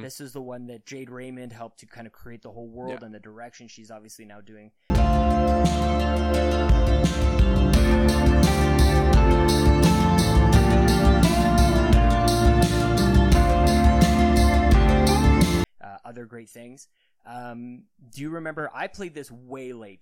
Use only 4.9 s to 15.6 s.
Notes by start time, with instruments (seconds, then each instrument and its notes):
Already playing: twelve-string acoustic guitar F3 F4 C5, tonewheel organ D4
4.94 grand piano D2, tonewheel organ D3 F4 C5 E5, twelve-string acoustic guitar D3 A4, kick, floor tom
4.98 clean electric guitar F4
5.13 twelve-string acoustic guitar F4
5.30 twelve-string acoustic guitar C5
5.48 twelve-string acoustic guitar A4
5.64 twelve-string acoustic guitar C5, snare
5.82 twelve-string acoustic guitar A4
5.99 twelve-string acoustic guitar F4
6.16 twelve-string acoustic guitar C5
6.34 twelve-string acoustic guitar D3 A4
6.51 twelve-string acoustic guitar F4
6.69 twelve-string acoustic guitar C5, kick
6.87 twelve-string acoustic guitar A4, floor tom
7.04 twelve-string acoustic guitar C5, snare
7.21 twelve-string acoustic guitar A4, floor tom
7.39 grand piano C2, twelve-string acoustic guitar F4, kick, floor tom
7.56 twelve-string acoustic guitar C5, floor tom
7.73 grand piano D2, clean electric guitar D3 A3 C4 F4, twelve-string acoustic guitar D3, tonewheel organ F4 C5 D5 A5, kick, floor tom, tambourine
7.77 clean electric guitar A4
7.91 twelve-string acoustic guitar C4
8.07 twelve-string acoustic guitar F4, clean electric guitar F4 A4, tambourine
8.13 clean electric guitar C4
8.26 twelve-string acoustic guitar A4, floor tom
8.43 twelve-string acoustic guitar A3, snare, tambourine
8.47 clean electric guitar G4
8.61 twelve-string acoustic guitar F4
8.78 twelve-string acoustic guitar A4, floor tom, tambourine
8.95 twelve-string acoustic guitar F4
9.10 twelve-string acoustic guitar D3, clean electric guitar A3, kick
9.15 clean electric guitar C4 F4 A4
9.22 clean electric guitar A4
9.31 twelve-string acoustic guitar C4
9.48 twelve-string acoustic guitar F4, tambourine
9.65 twelve-string acoustic guitar A4, floor tom
9.82 grand piano F2, twelve-string acoustic guitar A3, clean electric guitar A4, snare, tambourine
10.00 twelve-string acoustic guitar F4
10.18 grand piano A1, twelve-string acoustic guitar A4, tambourine
10.35 twelve-string acoustic guitar F4, floor tom
10.52 grand piano A#1, clean electric guitar A#2 D3 A3 D4 F4 G4 A4, twelve-string acoustic guitar A#2, tonewheel organ F5, floor tom, tambourine
10.70 twelve-string acoustic guitar D4
10.87 clean electric guitar D4 F4 A4, twelve-string acoustic guitar F4, tambourine
10.93 clean electric guitar A3
11.05 twelve-string acoustic guitar A4, floor tom
11.23 twelve-string acoustic guitar A3, clean electric guitar F4, snare, tambourine
11.40 twelve-string acoustic guitar F4
11.58 twelve-string acoustic guitar A4, floor tom, tambourine
11.71 clean electric guitar E4
11.76 twelve-string acoustic guitar F4
11.89 clean electric guitar A3, kick
11.93 twelve-string acoustic guitar A#2, clean electric guitar D4 F4
11.98 clean electric guitar F4 A4
12.10 twelve-string acoustic guitar D4
12.28 twelve-string acoustic guitar F4, tambourine
12.45 twelve-string acoustic guitar A4, floor tom
12.62 twelve-string acoustic guitar A3, snare, tambourine
12.80 twelve-string acoustic guitar F4
12.97 grand piano C2, twelve-string acoustic guitar A4, tambourine
13.14 twelve-string acoustic guitar F4, floor tom
13.31 grand piano D2, clean electric guitar D3 A3 C4 F4 A4, twelve-string acoustic guitar D3, tonewheel organ D5 A5 C6, kick, floor tom, tambourine
13.35 clean electric guitar F4
13.49 twelve-string acoustic guitar C4
13.66 twelve-string acoustic guitar F4, clean electric guitar F4 A4, tambourine
13.72 clean electric guitar C4
13.84 twelve-string acoustic guitar A4, floor tom
14.01 twelve-string acoustic guitar A3, snare, tambourine
14.19 twelve-string acoustic guitar F4
14.36 twelve-string acoustic guitar A4, floor tom, tambourine
14.54 twelve-string acoustic guitar F4
14.68 twelve-string acoustic guitar D3, clean electric guitar A3, kick
14.73 clean electric guitar C4 F4 G4
14.81 clean electric guitar A4
14.89 twelve-string acoustic guitar C4
15.06 twelve-string acoustic guitar F4, clean electric guitar A4, tambourine
15.24 twelve-string acoustic guitar A4, floor tom
15.41 grand piano F2, twelve-string acoustic guitar A3, snare, tambourine
15.59 twelve-string acoustic guitar F4